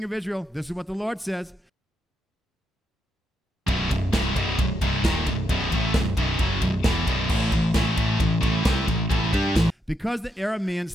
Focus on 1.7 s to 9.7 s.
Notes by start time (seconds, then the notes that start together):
3.67 B0 B1 F#2 B2, kick, ride
3.89 B0 B1 F#2, kick, ride
4.13 C1 C2 G2 C3, kick, snare, ride
4.35 B0 B1 F#2 B2, kick, ride
4.59 B0 B1 F#2, kick, ride
4.81 C1 C2 G2 C3, kick, ride
5.04 D#1 D#2 A#2 D#3, kick, snare, ride
5.27 B0 B1 F#2, kick, ride
5.49 B0 B1 F#2 B2, kick, ride
5.72 A1 A2 E3 A3, kick, ride
5.94 B0 B1 F#2, kick, snare, ride
6.17 B0 B1 F#2 B2, kick, ride
6.39 F#1 F#2 C#3 F#3, kick, ride
6.62 B0 B1 F#2, kick, ride
6.84 E1 E2 B2 E3, kick, snare, ride
7.07 B0 B1 F#2 B2, kick, ride
7.30 A1 A2 E3 A3, kick, crash
7.52 A1 A2 E3, kick, ride
7.74 A1 A2 E3 A3, kick, snare, ride
7.97 A1 A2 E3 A3, kick, ride
8.19 A1 A2 E3, kick, ride
8.41 A1 A2 E3 A3, kick, ride
8.63 C2 C3 G3 C4, kick, snare, ride
8.86 A1 A2 E3, kick, ride
9.10 A1 A2 E3 A3, kick, ride
9.33 G2 G3 D4 G4, kick, ride
9.55 A1 A2 E3, kick, snare, ride